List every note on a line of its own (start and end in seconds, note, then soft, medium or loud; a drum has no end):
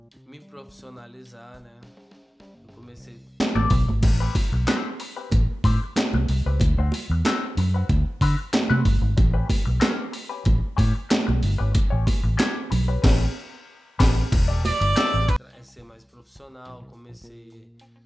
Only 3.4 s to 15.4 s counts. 3.55 3.67 A1 medium
3.55 3.70 G4 medium
3.55 3.71 A4 medium
3.55 3.71 D5 medium
3.55 high conga medium
3.70 3.84 B1 loud
3.70 muted clean electric guitar stroke soft
3.70 kick loud
3.70 open hi-hat medium
3.88 3.99 G#1 loud
3.88 muted clean electric guitar stroke soft
3.88 high conga medium
4.03 4.28 A1 medium
4.03 muted clean electric guitar stroke soft
4.03 kick loud
4.03 closed hi-hat medium
4.03 crash medium
4.03 muted conga medium
4.20 4.35 C4 medium
4.20 4.36 G4 medium
4.20 4.36 B4 medium
4.35 muted clean electric guitar stroke soft
4.35 kick medium
4.35 open hi-hat medium
4.35 muted conga soft
4.52 4.64 B1 loud
4.52 muted clean electric guitar stroke soft
4.67 4.88 C4 medium
4.67 4.88 G4 medium
4.67 4.89 C5 medium
4.67 snare medium
4.67 clap medium
4.67 closed hi-hat medium
4.67 high conga medium
5.00 muted clean electric guitar stroke soft
5.00 open hi-hat medium
5.16 5.31 C4 soft
5.16 5.30 G4 medium
5.16 5.30 B4 medium
5.31 5.45 A1 medium
5.31 muted clean electric guitar stroke soft
5.31 kick medium
5.31 closed hi-hat medium
5.31 muted conga medium
5.64 5.77 A2 medium
5.64 5.79 C4 medium
5.64 5.79 G4 medium
5.64 5.80 C5 medium
5.64 kick medium
5.64 open hi-hat medium
5.64 muted conga soft
5.82 muted clean electric guitar stroke soft
5.96 muted clean electric guitar stroke soft
5.96 snare loud
5.96 clap medium
5.96 closed hi-hat medium
5.96 high conga medium
6.13 6.25 C2 medium
6.13 muted clean electric guitar stroke medium
6.13 high conga medium
6.28 6.42 C2 medium
6.28 open hi-hat medium
6.46 6.57 C#2 medium
6.46 6.60 C4 medium
6.46 6.62 G4 medium
6.46 6.61 B4 medium
6.60 6.74 D2 loud
6.60 muted clean electric guitar stroke soft
6.60 kick loud
6.60 closed hi-hat loud
6.60 muted conga medium
6.78 6.89 D2 loud
6.78 6.92 C4 medium
6.78 6.93 F#4 medium
6.78 6.95 C5 medium
6.92 muted clean electric guitar stroke soft
6.92 open hi-hat medium
6.92 muted conga medium
7.10 7.21 E2 medium
7.10 muted clean electric guitar stroke medium
7.25 7.44 C4 medium
7.25 7.44 F#4 medium
7.25 7.45 C5 loud
7.25 snare medium
7.25 clap medium
7.25 closed hi-hat medium
7.25 high conga medium
7.57 7.82 F#2 medium
7.57 muted clean electric guitar stroke soft
7.57 open hi-hat medium
7.57 low conga medium
7.74 7.88 C4 medium
7.74 7.88 F#4 medium
7.74 7.87 B4 medium
7.89 8.02 D2 medium
7.89 muted clean electric guitar stroke soft
7.89 kick medium
7.89 closed hi-hat medium
7.89 muted conga medium
8.21 8.34 D3 loud
8.21 8.36 C4 medium
8.21 8.37 F#4 medium
8.21 8.37 B4 medium
8.21 kick medium
8.21 open hi-hat medium
8.38 muted clean electric guitar stroke soft
8.53 muted clean electric guitar stroke soft
8.53 snare loud
8.53 clap medium
8.53 closed hi-hat medium
8.53 high conga medium
8.70 8.82 C3 medium
8.70 8.85 C4 medium
8.70 8.85 F#4 medium
8.70 8.86 B4 medium
8.70 high conga medium
8.85 8.98 G1 medium
8.85 muted clean electric guitar stroke soft
8.85 kick medium
8.85 open hi-hat medium
9.01 9.13 G#1 medium
9.01 muted clean electric guitar stroke soft
9.17 9.42 A1 loud
9.17 muted clean electric guitar stroke soft
9.17 kick loud
9.17 closed hi-hat loud
9.17 muted conga medium
9.34 9.47 C#4 medium
9.34 9.48 G4 medium
9.34 9.48 B4 medium
9.48 muted clean electric guitar stroke soft
9.48 kick medium
9.48 open hi-hat medium
9.48 muted conga medium
9.65 9.78 B1 medium
9.65 muted clean electric guitar stroke soft
9.80 10.02 C#4 medium
9.80 10.02 G4 medium
9.80 10.03 C#5 loud
9.80 snare medium
9.80 clap medium
9.80 closed hi-hat medium
9.80 high conga medium
10.12 muted clean electric guitar stroke soft
10.12 open hi-hat medium
10.29 10.43 C#4 medium
10.29 10.44 G4 medium
10.29 10.43 B4 medium
10.45 10.59 A1 loud
10.45 muted clean electric guitar stroke soft
10.45 kick medium
10.45 closed hi-hat medium
10.45 muted conga medium
10.77 10.91 A2 loud
10.77 10.92 C#4 medium
10.77 10.92 G4 medium
10.77 10.93 C#5 medium
10.77 kick medium
10.77 open hi-hat medium
10.77 muted conga soft
10.95 muted clean electric guitar stroke soft
11.09 muted clean electric guitar stroke soft
11.09 snare loud
11.09 clap medium
11.09 closed hi-hat medium
11.09 high conga medium
11.27 11.40 B1 medium
11.27 muted clean electric guitar stroke medium
11.27 high conga medium
11.43 11.56 G1 loud
11.43 open hi-hat medium
11.58 11.72 G#1 medium
11.58 11.72 C#4 medium
11.58 11.73 G4 medium
11.58 11.73 B4 medium
11.73 muted clean electric guitar stroke medium
11.73 kick loud
11.73 closed hi-hat loud
11.73 muted conga soft
11.90 12.04 A1 medium
11.90 12.06 C#4 medium
11.90 12.06 G4 medium
11.90 12.07 C#5 medium
12.07 muted clean electric guitar stroke soft
12.07 kick medium
12.07 open hi-hat medium
12.07 muted conga medium
12.23 12.35 A1 medium
12.23 muted clean electric guitar stroke soft
12.37 12.57 C#4 medium
12.37 12.57 G4 medium
12.37 12.57 C#5 medium
12.37 snare medium
12.37 clap medium
12.37 closed hi-hat medium
12.37 high conga medium
12.70 12.96 B1 medium
12.70 muted clean electric guitar stroke soft
12.70 open hi-hat medium
12.70 low conga medium
12.88 13.02 C#4 soft
12.88 13.01 G4 medium
12.88 13.01 B4 medium
13.02 13.26 A1 loud
13.02 13.26 C#4 medium
13.02 13.25 G4 medium
13.02 13.25 B4 loud
13.02 kick loud
13.02 snare loud
13.02 crash medium
13.99 14.22 A1 loud
13.99 14.22 C#4 loud
13.99 14.22 G4 loud
13.99 14.22 B4 medium
13.99 kick loud
13.99 snare loud
13.99 crash medium
14.32 14.70 E1 medium
14.32 muted clean electric guitar stroke soft
14.32 kick loud
14.32 closed hi-hat medium
14.32 crash medium
14.32 muted conga medium
14.48 14.61 G4 medium
14.48 14.62 A4 medium
14.48 14.63 D5 medium
14.63 15.31 D5 loud
14.63 muted clean electric guitar stroke soft
14.63 open hi-hat medium
14.63 muted conga medium
14.81 14.93 G1 medium
14.81 muted clean electric guitar stroke soft
14.81 closed hi-hat medium
14.96 15.14 G4 medium
14.96 15.15 A4 medium
14.96 15.15 E5 loud
14.96 snare medium
14.96 clap medium
14.96 closed hi-hat medium
14.96 high conga medium
15.14 15.25 A1 medium
15.29 15.36 B4 loud
15.29 muted clean electric guitar stroke soft
15.29 kick medium
15.29 closed hi-hat medium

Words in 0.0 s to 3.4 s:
me profissionalizar, né? Eu comecei